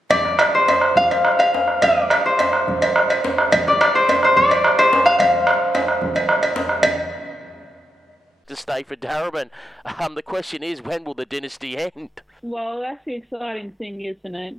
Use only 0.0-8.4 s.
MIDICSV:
0, 0, Header, 1, 5, 480
1, 0, Start_track
1, 0, Tempo, 283822
1, 174, Time_signature, 12, 3, 24, 8
1, 7852, Tempo, 273723
1, 11212, Tempo, 265369
1, 14615, End_track
2, 0, Start_track
2, 0, Title_t, "Harp"
2, 0, Program_c, 0, 46
2, 176, Note_on_c, 0, 74, 78
2, 923, Note_on_c, 0, 72, 79
2, 1637, Note_on_c, 0, 77, 96
2, 2343, Note_off_c, 0, 77, 0
2, 2350, Note_on_c, 0, 77, 86
2, 3088, Note_off_c, 0, 74, 0
2, 3095, Note_on_c, 0, 74, 75
2, 3809, Note_off_c, 0, 72, 0
2, 3816, Note_on_c, 0, 72, 65
2, 5165, Note_off_c, 0, 77, 0
2, 6212, Note_off_c, 0, 74, 0
2, 6219, Note_on_c, 0, 74, 69
2, 6440, Note_off_c, 0, 74, 0
2, 6447, Note_on_c, 0, 74, 68
2, 6676, Note_off_c, 0, 72, 0
2, 6682, Note_on_c, 0, 72, 76
2, 7169, Note_off_c, 0, 72, 0
2, 7176, Note_on_c, 0, 72, 75
2, 7378, Note_off_c, 0, 74, 0
2, 7384, Note_on_c, 0, 74, 83
2, 8097, Note_off_c, 0, 72, 0
2, 8104, Note_on_c, 0, 72, 80
2, 8577, Note_on_c, 0, 77, 105
2, 8796, Note_off_c, 0, 77, 0
2, 8803, Note_on_c, 0, 77, 85
2, 9483, Note_off_c, 0, 77, 0
2, 10606, Note_off_c, 0, 74, 0
2, 11587, Note_off_c, 0, 72, 0
2, 14615, End_track
3, 0, Start_track
3, 0, Title_t, "Bombo"
3, 175, Note_on_c, 9, 43, 85
3, 344, Note_off_c, 9, 43, 0
3, 422, Note_on_c, 9, 37, 30
3, 591, Note_off_c, 9, 37, 0
3, 655, Note_on_c, 9, 37, 91
3, 824, Note_off_c, 9, 37, 0
3, 1378, Note_on_c, 9, 37, 69
3, 1548, Note_off_c, 9, 37, 0
3, 1616, Note_on_c, 9, 43, 76
3, 1785, Note_off_c, 9, 43, 0
3, 1871, Note_on_c, 9, 37, 25
3, 2040, Note_off_c, 9, 37, 0
3, 2107, Note_on_c, 9, 37, 74
3, 2276, Note_off_c, 9, 37, 0
3, 2835, Note_on_c, 9, 37, 59
3, 3004, Note_off_c, 9, 37, 0
3, 3075, Note_on_c, 9, 43, 78
3, 3244, Note_off_c, 9, 43, 0
3, 3333, Note_on_c, 9, 37, 25
3, 3502, Note_off_c, 9, 37, 0
3, 3557, Note_on_c, 9, 37, 80
3, 3726, Note_off_c, 9, 37, 0
3, 4279, Note_on_c, 9, 37, 66
3, 4448, Note_off_c, 9, 37, 0
3, 4525, Note_on_c, 9, 43, 78
3, 4694, Note_off_c, 9, 43, 0
3, 4769, Note_on_c, 9, 37, 25
3, 4938, Note_off_c, 9, 37, 0
3, 5002, Note_on_c, 9, 37, 76
3, 5171, Note_off_c, 9, 37, 0
3, 5723, Note_on_c, 9, 37, 67
3, 5892, Note_off_c, 9, 37, 0
3, 5958, Note_on_c, 9, 43, 91
3, 6127, Note_off_c, 9, 43, 0
3, 6206, Note_on_c, 9, 37, 29
3, 6375, Note_off_c, 9, 37, 0
3, 6448, Note_on_c, 9, 37, 96
3, 6617, Note_off_c, 9, 37, 0
3, 7152, Note_on_c, 9, 37, 68
3, 7321, Note_off_c, 9, 37, 0
3, 7383, Note_on_c, 9, 43, 80
3, 7553, Note_off_c, 9, 43, 0
3, 7636, Note_on_c, 9, 37, 26
3, 7805, Note_off_c, 9, 37, 0
3, 7855, Note_on_c, 9, 37, 88
3, 8030, Note_off_c, 9, 37, 0
3, 8578, Note_on_c, 9, 37, 63
3, 8753, Note_off_c, 9, 37, 0
3, 8815, Note_on_c, 9, 43, 83
3, 8990, Note_off_c, 9, 43, 0
3, 9300, Note_on_c, 9, 37, 87
3, 9475, Note_off_c, 9, 37, 0
3, 10027, Note_on_c, 9, 37, 62
3, 10203, Note_off_c, 9, 37, 0
3, 10258, Note_on_c, 9, 43, 79
3, 10433, Note_off_c, 9, 43, 0
3, 10737, Note_on_c, 9, 37, 74
3, 10912, Note_off_c, 9, 37, 0
3, 11219, Note_on_c, 9, 37, 21
3, 11400, Note_off_c, 9, 37, 0
3, 11454, Note_on_c, 9, 37, 54
3, 11635, Note_off_c, 9, 37, 0
3, 11687, Note_on_c, 9, 43, 71
3, 11868, Note_off_c, 9, 43, 0
3, 14615, End_track
4, 0, Start_track
4, 0, Title_t, "Djembe"
4, 176, Note_on_c, 9, 64, 68
4, 345, Note_off_c, 9, 64, 0
4, 430, Note_on_c, 9, 62, 21
4, 430, Note_on_c, 9, 63, 55
4, 599, Note_off_c, 9, 62, 0
4, 599, Note_off_c, 9, 63, 0
4, 1155, Note_on_c, 9, 62, 63
4, 1155, Note_on_c, 9, 63, 59
4, 1324, Note_off_c, 9, 62, 0
4, 1324, Note_off_c, 9, 63, 0
4, 1397, Note_on_c, 9, 62, 20
4, 1566, Note_off_c, 9, 62, 0
4, 1643, Note_on_c, 9, 64, 61
4, 1812, Note_off_c, 9, 64, 0
4, 1890, Note_on_c, 9, 63, 50
4, 2059, Note_off_c, 9, 63, 0
4, 2611, Note_on_c, 9, 62, 65
4, 2611, Note_on_c, 9, 63, 61
4, 2780, Note_off_c, 9, 62, 0
4, 2780, Note_off_c, 9, 63, 0
4, 3090, Note_on_c, 9, 64, 57
4, 3259, Note_off_c, 9, 64, 0
4, 3327, Note_on_c, 9, 62, 20
4, 3327, Note_on_c, 9, 63, 47
4, 3496, Note_off_c, 9, 62, 0
4, 3496, Note_off_c, 9, 63, 0
4, 4059, Note_on_c, 9, 62, 58
4, 4059, Note_on_c, 9, 63, 60
4, 4228, Note_off_c, 9, 62, 0
4, 4228, Note_off_c, 9, 63, 0
4, 4299, Note_on_c, 9, 62, 18
4, 4468, Note_off_c, 9, 62, 0
4, 4535, Note_on_c, 9, 64, 59
4, 4704, Note_off_c, 9, 64, 0
4, 4782, Note_on_c, 9, 63, 51
4, 4951, Note_off_c, 9, 63, 0
4, 5487, Note_on_c, 9, 62, 64
4, 5487, Note_on_c, 9, 63, 64
4, 5656, Note_off_c, 9, 62, 0
4, 5656, Note_off_c, 9, 63, 0
4, 5964, Note_on_c, 9, 64, 66
4, 6133, Note_off_c, 9, 64, 0
4, 6208, Note_on_c, 9, 62, 21
4, 6208, Note_on_c, 9, 63, 52
4, 6377, Note_off_c, 9, 62, 0
4, 6377, Note_off_c, 9, 63, 0
4, 6914, Note_on_c, 9, 62, 65
4, 6914, Note_on_c, 9, 63, 65
4, 7083, Note_off_c, 9, 62, 0
4, 7083, Note_off_c, 9, 63, 0
4, 7162, Note_on_c, 9, 62, 21
4, 7331, Note_off_c, 9, 62, 0
4, 7389, Note_on_c, 9, 64, 66
4, 7558, Note_off_c, 9, 64, 0
4, 8352, Note_on_c, 9, 62, 67
4, 8352, Note_on_c, 9, 63, 67
4, 8527, Note_off_c, 9, 62, 0
4, 8527, Note_off_c, 9, 63, 0
4, 8835, Note_on_c, 9, 62, 20
4, 8835, Note_on_c, 9, 64, 70
4, 9011, Note_off_c, 9, 62, 0
4, 9011, Note_off_c, 9, 64, 0
4, 9065, Note_on_c, 9, 63, 59
4, 9241, Note_off_c, 9, 63, 0
4, 9787, Note_on_c, 9, 62, 69
4, 9787, Note_on_c, 9, 63, 65
4, 9962, Note_off_c, 9, 62, 0
4, 9962, Note_off_c, 9, 63, 0
4, 10261, Note_on_c, 9, 64, 62
4, 10437, Note_off_c, 9, 64, 0
4, 10498, Note_on_c, 9, 63, 51
4, 10673, Note_off_c, 9, 63, 0
4, 10971, Note_on_c, 9, 62, 23
4, 11147, Note_off_c, 9, 62, 0
4, 11213, Note_on_c, 9, 62, 72
4, 11213, Note_on_c, 9, 63, 66
4, 11394, Note_off_c, 9, 62, 0
4, 11394, Note_off_c, 9, 63, 0
4, 11708, Note_on_c, 9, 64, 72
4, 11889, Note_off_c, 9, 64, 0
4, 14615, End_track
5, 0, Start_track
5, 0, Title_t, "Drums"
5, 179, Note_on_c, 9, 56, 59
5, 348, Note_off_c, 9, 56, 0
5, 664, Note_on_c, 9, 56, 50
5, 833, Note_off_c, 9, 56, 0
5, 1157, Note_on_c, 9, 56, 45
5, 1327, Note_off_c, 9, 56, 0
5, 1882, Note_on_c, 9, 56, 43
5, 2051, Note_off_c, 9, 56, 0
5, 2364, Note_on_c, 9, 56, 46
5, 2533, Note_off_c, 9, 56, 0
5, 3081, Note_on_c, 9, 56, 59
5, 3250, Note_off_c, 9, 56, 0
5, 3568, Note_on_c, 9, 56, 48
5, 3737, Note_off_c, 9, 56, 0
5, 4042, Note_on_c, 9, 56, 45
5, 4211, Note_off_c, 9, 56, 0
5, 4772, Note_on_c, 9, 56, 46
5, 4941, Note_off_c, 9, 56, 0
5, 5247, Note_on_c, 9, 56, 44
5, 5416, Note_off_c, 9, 56, 0
5, 5960, Note_on_c, 9, 56, 56
5, 6129, Note_off_c, 9, 56, 0
5, 6441, Note_on_c, 9, 56, 47
5, 6610, Note_off_c, 9, 56, 0
5, 6922, Note_on_c, 9, 56, 47
5, 7091, Note_off_c, 9, 56, 0
5, 7632, Note_on_c, 9, 56, 43
5, 7801, Note_off_c, 9, 56, 0
5, 8106, Note_on_c, 9, 56, 46
5, 8282, Note_off_c, 9, 56, 0
5, 8829, Note_on_c, 9, 56, 58
5, 9005, Note_off_c, 9, 56, 0
5, 9790, Note_on_c, 9, 56, 43
5, 9966, Note_off_c, 9, 56, 0
5, 10510, Note_on_c, 9, 56, 42
5, 10685, Note_off_c, 9, 56, 0
5, 10982, Note_on_c, 9, 56, 40
5, 11157, Note_off_c, 9, 56, 0
5, 11702, Note_on_c, 9, 56, 69
5, 11883, Note_off_c, 9, 56, 0
5, 14615, End_track
0, 0, End_of_file